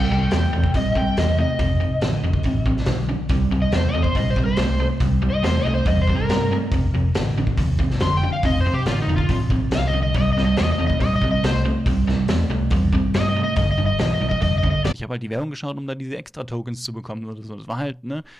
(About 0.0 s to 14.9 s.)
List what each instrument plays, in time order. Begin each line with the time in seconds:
Already playing: electric slide guitar G5
0.11 picked electric bass C2, overdriven electric guitar C3 G3
0.31 picked electric bass E2, overdriven electric guitar C3 A3, snare, open hi-hat
0.53 picked electric bass E2, overdriven electric guitar C3 A3
0.64 kick
0.74 picked electric bass A#1, overdriven electric guitar C3 G3, electric slide guitar D#5, kick, open hi-hat
0.95 overdriven electric guitar C3 G3, electric slide guitar G5, kick
1.17 picked electric bass E2, overdriven electric guitar C3 A3, electric slide guitar D#5, snare, open hi-hat
1.39 overdriven electric guitar C3 A3, electric slide guitar D#5
1.59 picked electric bass F1, overdriven electric guitar F2 C3, kick, open hi-hat
1.81 overdriven electric guitar F2 C3
2.01 picked electric bass A1, overdriven electric guitar F2 D3, snare, open hi-hat
2.23 picked electric bass F1, overdriven electric guitar F2 D3
2.33 kick
2.43 picked electric bass A1, overdriven electric guitar F2 C3, kick, open hi-hat
2.66 overdriven electric guitar F2 C3, kick
2.77 snare
2.86 picked electric bass B1, overdriven electric guitar F2 D3, snare, open hi-hat
3.09 overdriven electric guitar F2 D3
3.29 picked electric bass C2, overdriven electric guitar C3 G3, kick, open hi-hat
3.51 picked electric bass C2, overdriven electric guitar C3 G3
3.62 electric slide guitar D#5
3.72 picked electric bass E2, overdriven electric guitar C3 A3, electric slide guitar C5, snare, open hi-hat
3.89 electric slide guitar D#5
3.94 picked electric bass E2, overdriven electric guitar C3 A3
4.03 electric slide guitar C5, kick
4.15 picked electric bass A#1, overdriven electric guitar C3 G3, electric slide guitar D#5, kick, open hi-hat
4.30 electric slide guitar C5
4.36 overdriven electric guitar C3 G3, kick
4.46 electric slide guitar C5
4.57 picked electric bass C2, overdriven electric guitar C3 A3, snare, open hi-hat
4.80 overdriven electric guitar C3 A3
5.00 picked electric bass C2, overdriven electric guitar C3 G3, kick, open hi-hat
5.23 overdriven electric guitar C3 G3
5.30 electric slide guitar D#5
5.44 picked electric bass E2, overdriven electric guitar C3 A3, electric slide guitar C5, snare, open hi-hat
5.60 electric slide guitar D#5
5.65 picked electric bass C2, overdriven electric guitar C3 A3
5.74 electric slide guitar C5
5.85 picked electric bass E2, overdriven electric guitar C3 G3, electric slide guitar D#5, kick, open hi-hat
6.01 electric slide guitar C5
6.08 overdriven electric guitar C3 G3, kick
6.15 electric slide guitar A#4
6.29 picked electric bass G2, overdriven electric guitar C3 A3, snare, open hi-hat
6.52 overdriven electric guitar C3 A3
6.72 picked electric bass F1, overdriven electric guitar F2 C3, kick, open hi-hat
6.94 picked electric bass F1, overdriven electric guitar F2 C3
7.15 picked electric bass A1, overdriven electric guitar F2 D3, snare, open hi-hat
7.36 picked electric bass A1, overdriven electric guitar F2 D3
7.47 kick
7.57 picked electric bass D#2, overdriven electric guitar F2 C3, kick, open hi-hat
7.79 overdriven electric guitar F2 C3, kick
7.90 snare
8.00 picked electric bass F1, overdriven electric guitar F2 D3, electric slide guitar C6, snare, open hi-hat
8.17 electric slide guitar G5
8.23 overdriven electric guitar F2 D3
8.33 electric slide guitar F5
8.43 picked electric bass F1, overdriven electric guitar F2 C3, electric slide guitar D#5, kick, open hi-hat
8.60 electric slide guitar C5
8.66 overdriven electric guitar F2 C3
8.74 electric slide guitar G4
8.86 picked electric bass A1, overdriven electric guitar F2 D3, electric slide guitar F4, snare, open hi-hat
9.02 electric slide guitar D#4
9.07 picked electric bass F1, overdriven electric guitar F2 D3
9.16 electric slide guitar F4, kick
9.29 picked electric bass A1, overdriven electric guitar F2 C3, kick, open hi-hat
9.50 overdriven electric guitar F2 C3, kick
9.71 picked electric bass C2, overdriven electric guitar F2 D3, electric slide guitar F5, snare, open hi-hat
9.87 electric slide guitar D#5
9.94 overdriven electric guitar F2 D3
10.03 electric slide guitar D#5
10.14 picked electric bass C2, overdriven electric guitar C3 G3, electric slide guitar D#5, kick, open hi-hat
10.33 electric slide guitar D#5
10.37 picked electric bass C2, overdriven electric guitar C3 G3, snare
10.45 electric slide guitar D#5
10.57 picked electric bass E2, overdriven electric guitar C3 A3, electric slide guitar D#5, snare, open hi-hat
10.72 electric slide guitar D#5
10.78 picked electric bass E2, overdriven electric guitar C3 A3
10.87 electric slide guitar D#5, kick
11.00 picked electric bass A#1, overdriven electric guitar C3 G3, electric slide guitar D#5, kick, open hi-hat
11.16 electric slide guitar D#5
11.22 overdriven electric guitar C3 G3, kick
11.31 electric slide guitar D#5
11.44 picked electric bass C2, overdriven electric guitar C3 A3, electric slide guitar C5, snare, open hi-hat
11.65 overdriven electric guitar C3 A3
11.86 picked electric bass C2, overdriven electric guitar C3 G3, kick, open hi-hat
12.07 overdriven electric guitar C3 G3, snare
12.28 picked electric bass E2, overdriven electric guitar C3 A3, snare, open hi-hat
12.50 picked electric bass C2, overdriven electric guitar C3 A3
12.70 picked electric bass E2, overdriven electric guitar C3 G3, kick, open hi-hat
12.93 overdriven electric guitar C3 G3, kick
13.14 picked electric bass G2, overdriven electric guitar C3 A3, electric slide guitar D#5, snare, open hi-hat
13.29 electric slide guitar D#5
13.36 overdriven electric guitar C3 A3
13.44 electric slide guitar D#5
13.56 picked electric bass G1, overdriven electric guitar G2 D3, electric slide guitar D#5, kick, open hi-hat
13.71 electric slide guitar D#5
13.78 picked electric bass G1, overdriven electric guitar G2 D3
13.86 electric slide guitar D#5
13.99 picked electric bass B1, overdriven electric guitar G2 E3, electric slide guitar D#5, snare, open hi-hat
14.14 electric slide guitar D#5
14.21 picked electric bass B1, overdriven electric guitar G2 E3
14.29 electric slide guitar D#5, kick
14.41 picked electric bass F1, overdriven electric guitar G2 D3, electric slide guitar D#5, kick, open hi-hat
14.58 electric slide guitar D#5
14.63 overdriven electric guitar G2 D3, kick
14.71 electric slide guitar D#5
14.84 picked electric bass G1, overdriven electric guitar G2 E3, electric slide guitar D5, snare, open hi-hat